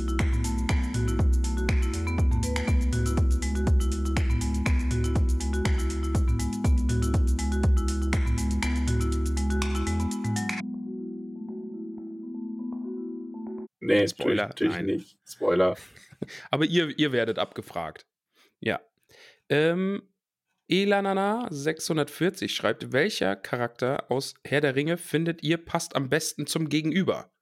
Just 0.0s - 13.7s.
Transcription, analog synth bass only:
Already playing: B1
0.69 B1
1.93 E2
2.43 D2
2.68 C#2
4.66 C#2
5.65 C#2
6.65 C#2
8.63 C#2
9.87 E2

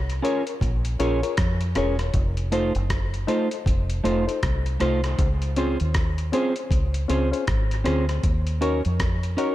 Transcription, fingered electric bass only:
Already playing: C2
0.62 A#1
1.00 A#1
1.38 F2
1.77 E1
2.14 F1
2.76 F#1
3.66 F1
4.05 F1
4.43 C2
4.82 C2
5.19 C#2
5.81 D#2
6.71 C#2
7.10 C#2
7.48 G#1
7.86 D2
8.24 D#2
8.86 F2

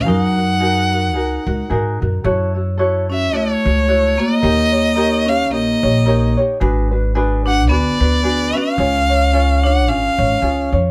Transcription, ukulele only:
0.05 D#4 F#4 G#4 A#4
0.36 D#4 F#4 A#4
0.60 D#4 F#4 G#4 A#4
0.91 D#4 F#4 A#4
1.14 D#4 F#4 G#4 A#4
1.45 D#4 F#4 A#4
1.70 D#4 F#4 G#4 A#4
2.00 D#4 F#4 A#4
2.24 E4 F#4 A4 C#5
2.55 E4 F#4 C#5
2.78 E4 F#4 A4 C#5
3.09 E4 F#4 C#5
3.32 E4 F#4 A4 C#5
3.64 E4 F#4 C#5
3.88 E4 F#4 A4 C#5
4.19 E4 F#4
4.41 D#4 G4 A#4 C#5
4.72 D#4 G4 C#5
4.96 D#4 G4 A#4 C#5
5.27 D#4 G4 C#5
5.50 D#4 G4 A#4 C#5
5.83 D#4 G4 C#5
6.06 D#4 G4 A#4 C#5
6.37 D#4 G4 C#5
6.60 D4 F#4 G#4 B4
6.91 D4 F#4 B4
7.15 D4 F#4 G#4 B4
7.45 D4 F#4 B4
7.69 D4 F#4 G#4 B4
8.01 D4 F#4 B4
8.23 D4 F#4 G#4 B4
8.55 D4 F#4 B4
8.78 C#4 F4 G#4 C#5
9.10 C#4 F4 C#5
9.33 C#4 F4 G#4 C#5
9.64 C#4 F4 C#5
9.88 C#4 F4 G#4 C#5
10.19 C#4 F4 C#5
10.42 C#4 F4 G#4 C#5
10.73 C#4 F4 C#5

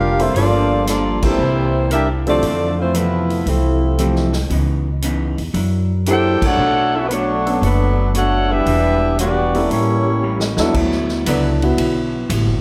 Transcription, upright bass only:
Already playing: F1
0.34 G1
1.38 C2
2.42 F2
3.46 C2
4.50 C#2
5.38 E2
5.54 F#2
6.42 F#2
6.57 B1
7.62 F#1
8.66 E1
9.70 A1
10.58 D#2
10.74 D2
11.26 C#2
11.77 B1
12.30 A1
12.47 F#1

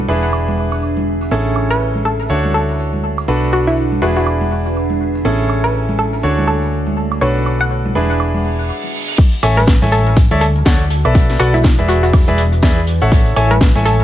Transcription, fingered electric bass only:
0.08 E1
1.31 A1
2.30 D2
3.28 B1
4.02 E1
5.25 A1
6.23 D2
7.22 B1
7.95 E1
9.43 A1
9.82 A1
10.31 D2
11.05 B1
11.40 B1
11.79 E1
12.28 E1
12.63 E2
13.02 A1
13.36 A1
13.75 A1

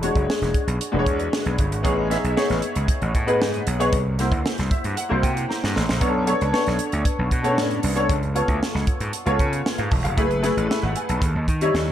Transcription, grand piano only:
0.02 G#3 D4 F#4 C#5
0.92 G#3 D4 F#4 B4
0.99 C#5
1.83 B3 D#4 G#4 C#5
2.09 B3 D#4 G#4 E5
2.36 B3 D#4 G#4 C#5
3.27 B3 D#4 G#4 B4
3.79 B3 D#4 G#4 C#5
4.18 A#3 E4 F#4 C5
4.71 E5
4.96 F#5
5.09 A#3 E4 F#4 C5
5.22 G5
5.49 A#5
5.75 C6
6.01 B3 D4 A4 C#5
6.26 B3 D4 A4 C#5
6.52 B3 D4 A4 C#5
7.43 B3 C#4 A4 C#5
7.50 D4
7.95 B3 D4 A4 C#5
8.35 B3 F4 A4 C#5
9.26 B3 F4 A4 C#5
9.78 F5
9.91 A5
10.04 F5
10.17 A3 E4 G#4 B4
10.42 A3 E4 G#4 B4
10.69 E5
10.82 F#5
10.96 G#5
11.09 A5
11.61 G3 D#4 E4 C#5

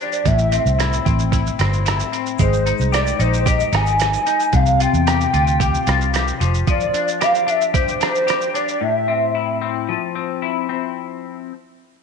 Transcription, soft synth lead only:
0.00 D5
0.26 E5
2.41 C5
2.94 D5
3.21 C5
3.47 D#5
3.74 G#5
4.54 F5
4.80 G5
6.70 D5
7.23 F5
7.49 E5
7.75 C5
8.01 C5
8.55 D5
8.83 E5

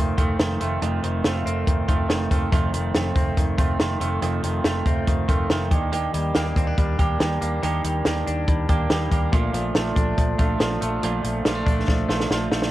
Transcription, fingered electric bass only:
Already playing: F1
0.18 F1
0.39 F1
0.61 F1
0.82 F1
1.03 F1
1.25 F1
1.46 F1
1.68 F1
1.89 F1
2.09 F1
2.31 F1
2.52 F1
2.74 F1
2.95 F1
3.16 F1
3.37 F1
3.58 F1
3.79 F1
4.00 F1
4.22 F1
4.43 F1
4.64 F1
4.86 F1
5.07 F1
5.29 F1
5.50 F1
5.71 D#2
6.14 D#2
6.35 D#2
6.56 D#2
6.78 D#2
6.99 D#2
7.20 D#2
7.42 D#2
7.63 D#2
7.84 D#2
8.05 D#2
8.27 D#2
8.48 D#2
8.69 D#2
8.90 D#2
9.11 D#2
9.33 A#1
9.54 A#1
9.75 A#1
9.96 A#1
10.18 A#1
10.39 A#1
10.60 A#1
10.82 A#1
11.03 A#1
11.24 A#1
11.45 A#1
11.67 A#1
11.88 A#1
12.09 A#1
12.30 A#1
12.51 A#1

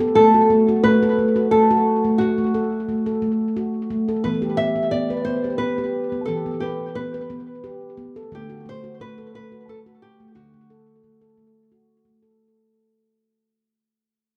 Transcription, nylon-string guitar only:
0.15 A4
0.84 B4
1.51 A4
2.18 F#4
4.24 B4
4.57 E5
4.91 D5
5.25 C5
5.58 B4
6.25 A4
6.60 G4
6.95 B4
8.35 G4
8.69 C5
9.01 B4
9.35 B4
9.69 A4
10.02 G4
10.35 F#4

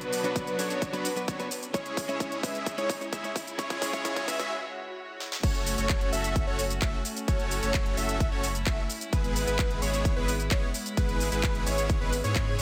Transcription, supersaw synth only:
Already playing: F#3 B3 D4 F#4 B4
0.24 F#3 B3 D4 F#4 B4
0.59 F#3 B3 D4 F#4 C#5
0.93 F#3 B3 D4 F#4 B4
1.28 F#3 B3 D4 F#4 C#5
1.74 G#3 C#4 E4 G#4 C#5
2.09 G#3 C#4 E4 G#4 C#5
2.43 G#3 C#4 E4 G#4 E5
2.78 G#3 C#4 E4 G#4 C#5
3.13 G#3 C#4 E4 G#4 E5
3.59 G#3 C#4 E4 G#4 C#5
3.93 G#3 C#4 E4 G#4 C#5
4.28 G#3 C#4 E4 G#4 E5
5.43 A3 C#4 F#4 A4 C#5
5.78 A3 C#4 F#4 A4 C#5
6.13 A3 C#4 F#4 A4 E5
6.47 A3 C#4 F#4 A4 C#5
6.82 A3 C#4 F#4 A4 E5
7.28 A3 C#4 F#4 A4 C#5
7.63 A3 C#4 F#4 A4 C#5
7.97 A3 C#4 F#4 A4 E5
8.32 A3 C#4 F#4 A4 C#5
8.66 A3 C#4 F#4 A4 E5
9.13 G#3 B3 E4 G#4 B4
9.47 G#3 B3 E4 G#4 B4
9.82 G#3 B3 E4 G#4 C#5
10.16 G#3 B3 E4 G#4 B4
10.51 G#3 B3 E4 G#4 C#5
10.97 G#3 B3 E4 G#4 B4
11.32 G#3 B3 E4 G#4 B4
11.66 G#3 B3 E4 G#4 C#5
12.01 G#3 B3 E4 G#4 B4
12.24 G#3 B3 E4 G#4 C#5

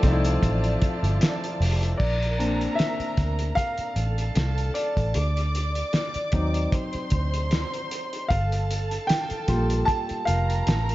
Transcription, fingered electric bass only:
0.03 C2
0.43 A1
1.03 G1
1.60 F1
2.00 A#1
3.00 muted fingered electric bass stroke
3.18 D2
3.79 muted fingered electric bass stroke
3.96 A1
4.36 C2
4.97 A1
5.16 D2
6.16 muted fingered electric bass stroke
6.33 D#2
6.95 muted fingered electric bass stroke
7.12 D2
8.31 G1
9.31 muted fingered electric bass stroke
9.49 A#1
10.11 muted fingered electric bass stroke
10.28 F1
10.67 A1

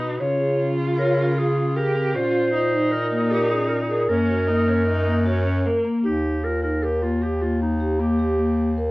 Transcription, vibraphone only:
0.01 F#4
0.21 C#4
0.40 G#4
0.60 C#4
0.98 C#5
1.17 C#4
1.37 G#4
1.56 C#4
1.75 G#4
1.95 C4
2.14 C#4
2.53 F4
2.73 D#4
2.92 A#4
3.11 A#3
3.31 A#4
3.51 C#4
3.90 A#4
4.09 A#3
4.29 F#4
4.48 A#3
4.87 A#4
5.06 A#3
5.26 F#4
5.45 C#4
5.65 A#4
5.84 A#3
6.04 D#4
6.43 F4
6.62 D#4
6.82 A#4
7.01 A#3
7.22 G4
7.41 A#3
7.80 G4
8.00 A#3
8.19 G4
8.39 A#3
8.77 A#4

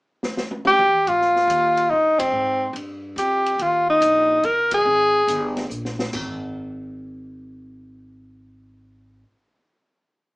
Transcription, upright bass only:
1.06 G#2
1.47 D#2
1.90 G2
2.32 G#2
2.73 G2
3.16 F2
3.58 D#2
4.00 A#1
4.43 C2
4.85 G#1
5.27 G1
5.70 A#1
6.13 G#1

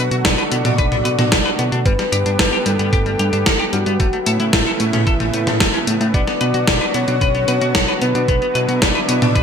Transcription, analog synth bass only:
0.11 B2
0.25 B1
0.52 B2
0.65 B2
0.78 B1
1.05 B2
1.19 B2
1.32 B1
1.59 B2
1.72 B2
1.86 G1
2.12 G2
2.26 G2
2.39 G1
2.66 G2
2.79 G2
2.93 G1
3.19 G2
3.33 G2
3.46 G1
3.73 G2
3.86 G2
4.00 A1
4.26 A2
4.40 A2
4.53 A1
4.80 A2
4.94 A2
5.07 A1
5.34 A2
5.47 A2
5.60 A1
5.87 A2
6.01 A2
6.14 B1
6.41 B2
6.54 B2
6.68 B1
6.95 B2
7.08 B2
7.21 B1
7.48 B2
7.61 B2
7.75 B1
8.02 B2
8.15 B2
8.28 B1
8.55 B2
8.68 B2
8.82 B1
9.09 B2
9.22 B2
9.35 B1

